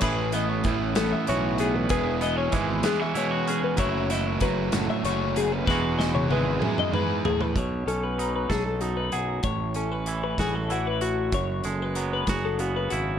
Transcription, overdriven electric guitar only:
\new Staff \with { instrumentName = "Overdriven electric guitar" } { \time 6/8 \key e \major \tempo 4. = 64 <a, e a cis' e'>8 <a cis' e'>8 <e a cis' e'>8 <a, e a cis' e'>8 <e a cis' e'>4 | <e gis b e'>8 <gis b e'>8 <e gis b e'>8 <e gis b e'>8 <e gis b e'>4 | <fis a cis' fis'>8 <a cis' fis'>8 <fis a cis' fis'>8 <fis a cis' fis'>8 <fis a cis' fis'>4 | <e b e' gis'>8 <b e' gis'>8 <e b e' gis'>8 <e b e' gis'>8 <e b e' gis'>4 |
r2. | r2. | r2. | }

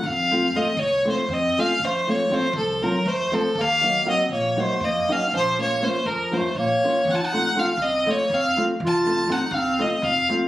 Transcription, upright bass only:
\new Staff \with { instrumentName = "Upright bass" } { \clef bass \time 7/8 \tempo 4 = 120 f,4. c,4 f,8 r8 | f,4. c,4 f,8 r8 | ees,4. bes,,4 f,8 r8 | bes,,4. f,4 bes,,8 r8 |
f,,4. c,4 f,,8 r8 | f,,4. c,4 f,,8 r8 | }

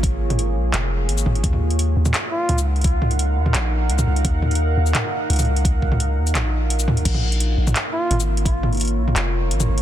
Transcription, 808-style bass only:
\new Staff \with { instrumentName = "808-style bass" } { \clef bass \time 4/4 \key ees \dorian \tempo 4 = 171 aes,,4. bes,,8 f,,4 aes,,8 aes,,8 | ees,4. ees,8 r4 des,4~ | des,4. ees,8 bes,,4 des,8 des,8 | ees,4. ees,8 r4 des,4~ |
des,4. ees,8 bes,,4. ees,8 | bes,,4. bes,,8 r4 aes,,4~ | aes,,4. bes,,8 f,,4 aes,,8 aes,,8 | }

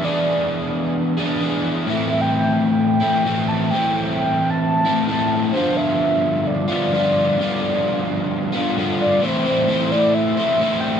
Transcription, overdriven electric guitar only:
\new Staff \with { instrumentName = "Overdriven electric guitar" } { \time 4/4 \key a \minor \tempo 4 = 131 <e b d' gis'>2~ <e b d' gis'>8 <e b d' gis'>8 <e b d' gis'>4 | <a, e a c' e'>2~ <a, e a c' e'>8 <a, e a c' e'>8 <a, e a c' e'>4 | <a, e a c' e'>2~ <a, e a c' e'>8 <a, e a c' e'>8 <a, e a c' e'>4 | <g, d f b f'>2~ <g, d f b f'>8 <g, d f b f'>8 <g, d f b f'>4 |
<g, d f b f'>2~ <g, d f b f'>8 <g, d f b f'>8 <g, d f b f'>4 | <a, e a c' e' c''>8 <a c' e' c''>8 <a, e a c' e' c''>8 <a c' e' c''>4 <a c' e' c''>8 <a c' e' c''>4 | }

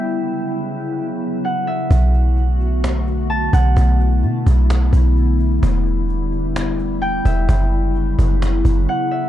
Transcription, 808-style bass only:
\new Staff \with { instrumentName = "808-style bass" } { \clef bass \time 4/4 \key b \minor \tempo 4 = 129 r1 | b,,2.~ b,,8 b,,8 | b,,4 b,8 b,,4 b,,4. | e,,2.~ e,,8 e,,8 |
fis,,4. fis,,4 fis,,8 r4 | }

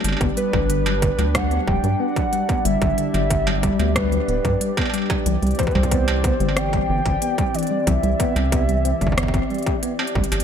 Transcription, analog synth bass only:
\new Staff \with { instrumentName = "Analog synth bass" } { \clef bass \time 4/4 \key g \major \tempo 4 = 92 g,,16 g,,16 r16 g,,4 d,8. d,,16 g,16 r4 | g,,16 g,,16 r16 g,,4 d,8. d,,16 g,16 r4 | c,16 c,16 r16 c,4 g,,8. g,,16 g,,16 r4 | c,16 c,16 r16 c,4 g,,8. r4 g,,16 g,,16 | }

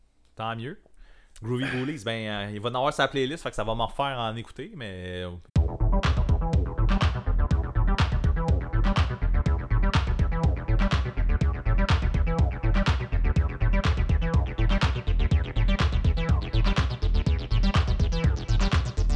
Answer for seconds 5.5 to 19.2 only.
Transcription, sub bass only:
\new Staff \with { instrumentName = "Sub bass" } { \clef bass \time 4/4 \key e \phrygian \tempo 4 = 123 r8 e,,16 r8 e,,16 e,,16 r8. e,,16 r8. e,,16 r16 | r8 e,,16 r8 e,,16 e,,16 r8. e,,16 r8. e,,16 r16 | r8 e,,16 r8 e,,16 e,,16 r8. e,,16 r8. e,,16 r16 | r8 e,,16 r8 e,,16 e,,16 r8. e,,16 r8. e,,16 r16 |
r8 e,,16 r8 e,,16 e,,16 r8. e,,16 r8. e,,16 r16 | r8 e,,16 r8 e,,16 e,,16 r8. e,,16 r8. e,,16 r16 | r8 e,,16 r8 e,,16 e,,16 r8. e,,16 r8. e,,16 r16 | }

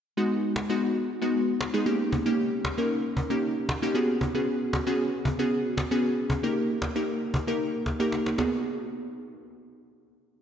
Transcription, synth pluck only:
\new Staff \with { instrumentName = "Synth pluck" } { \time 4/4 \key dis \minor \tempo 4 = 115 r16 <gis b dis' fis'>8. r16 <gis b dis' fis'>8. r16 <gis b dis' fis'>8. r16 <gis b dis' gis'>16 <ais cis' dis' g'>8 | r16 <ais cis' dis' g'>8. r16 <ais cis' dis' ais'>8. r16 <ais cis' dis' g'>8. r16 <ais cis' dis' g'>16 <b cis' fis' gis'>8 | r16 <b cis' fis' gis'>8. r16 <b cis' fis' gis'>8. r16 <b cis' fis' gis'>8. r16 <b cis' fis' gis'>8. | r16 <ais dis' g' ais'>8. r16 <ais dis' g' ais'>8. r16 <ais dis' g' ais'>8. r16 <ais dis' g' ais'>8. |
<b dis' fis' gis'>8 r2. r8 | }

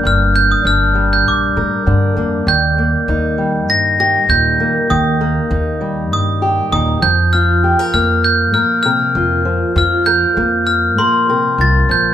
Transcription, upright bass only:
\new Staff \with { instrumentName = "Upright bass" } { \clef bass \time 4/4 \key f \mixolydian \tempo 4 = 99 g,,4 g,,4 bes,,8 a,8 g,8 f,8 | ees,4 ees,4 g,4 ees,4 | ees,4 ees,4 g,4 ees,8 f,8~ | f,4 f,4 bes,4 f,4 |
f,4 f,4 bes,4 c,8 bes,,8 | }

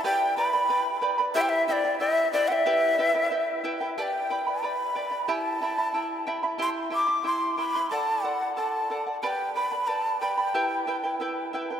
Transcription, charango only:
\new Staff \with { instrumentName = "Charango" } { \time 2/4 \key g \major \tempo 4 = 91 <g' b' d'' g'' b''>8 <b' d'' g'' b''>16 <b' d'' b''>16 <b' d'' g'' b''>8 <b' d'' g'' b''>16 <b' d'' b''>16 | <e' g' c'' e'' g''>8 <e' c'' e'' g''>16 <e' c'' g''>16 <e' c'' e'' g''>8 <e' c'' e'' g''>16 <e' c'' g''>16 | <e' g' b' e'' g''>8 <e' b' e'' g''>16 <e' b' g''>16 <e' b' e'' g''>8 <e' b' e'' g''>16 <e' b' g''>16 | <g' b' d'' g'' b''>8 <b' d'' g'' b''>16 <b' d'' b''>16 <b' d'' g'' b''>8 <b' d'' g'' b''>16 <b' d'' b''>16 |
<e' g' e'' g'' b''>8 <e' e'' g'' b''>16 <e' e'' b''>16 <e' e'' g'' b''>8 <e' e'' g'' b''>16 <e' e'' b''>16 | <e' g' e'' g'' c'''>8 <e' e'' g'' c'''>16 <e' e'' c'''>16 <e' e'' g'' c'''>8 <e' e'' g'' c'''>16 <e' e'' c'''>16 | <a' d'' fis''>8 <a' d'' fis''>16 <d'' fis''>16 <a' d'' fis''>8 <a' d'' fis''>16 <d'' fis''>16 | <g' b' d'' g'' b''>8 <b' d'' g'' b''>16 <b' d'' b''>16 <b' d'' g'' b''>8 <b' d'' g'' b''>16 <b' d'' b''>16 |
<e' g' b' e'' g''>8 <e' b' e'' g''>16 <e' b' g''>16 <e' b' e'' g''>8 <e' b' e'' g''>16 <e' b' g''>16 | }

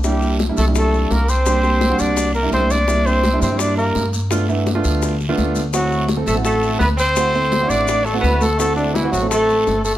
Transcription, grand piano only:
\new Staff \with { instrumentName = "Grand piano" } { \time 4/4 \key c \lydian \tempo 4 = 168 <g bes d' e'>4 r16 <g bes d' e'>16 r16 <bes, g d' e'>4. r8. | <g bes d' g'>16 r16 <g bes d' g'>8 r16 <g bes d' fis'>4 r8 <g bes d' e'>8. r8 | <g bes d' e'>4 r16 <g bes d' e'>16 r16 <g bes d' e'>4. r8. | <a b d' f'>16 r16 <a b d' e'>8 r16 <a b d' f'>4 r8 <a b d' f'>8. r8 |
<a c' e' fis'>4 r16 <a c' e' a'>16 r16 <a c' e' fis'>4. r8. | <a c' e' fis'>16 r16 <a c' e' a'>8 r16 <a c' e' fis'>4 r8 <a c' e' fis'>8. r8 | <a c' e' fis'>4 r16 <a c' e' fis'>16 r16 <a c' e' a'>4. r8. | }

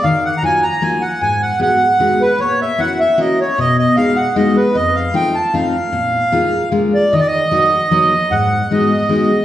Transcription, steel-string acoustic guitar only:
\new Staff \with { instrumentName = "Steel-string acoustic guitar" } { \time 3/4 \key aes \dorian \tempo 4 = 152 ees4 <ges bes ees' f'>8 r8 <ges bes ees' f'>8 r8 | aes,4 <aes ces' ees' ges'>8 r8 <aes ces' ees' ges'>8 r8 | bes,4 <bes des' fes' ges'>8 r8 <bes des' fes' ges'>8 r8 | b,4 <gis b dis' fis'>8 r8 <gis b dis' fis'>8 r8 |
f,4 <a c' ees' f'>8 r8 <a c' ees' f'>8 r8 | bes,4 <aes bes ees' f'>8 r8 <aes bes d' f'>8 r8 | ees4 <ges bes ees' ges'>8 r8 <ges bes ees' ges'>8 r8 | aes,4 <aes ces' ees' ges'>8 r8 <aes ces' ees' ges'>8 r8 | }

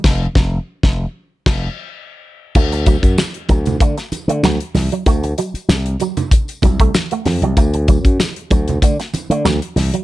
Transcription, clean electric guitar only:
\new Staff \with { instrumentName = "Clean electric guitar" } { \clef bass \time 4/4 \key d \mixolydian \tempo 4 = 96 r1 | a16 r16 fis16 r8. fis16 r16 a16 r8 a16 fis16 r8 fis16 | a16 r16 fis16 r8. fis16 r8. fis16 a16 r16 a16 r16 fis16 | a16 r16 fis16 r8. fis16 r16 a16 r8 a16 fis16 r8 fis16 | }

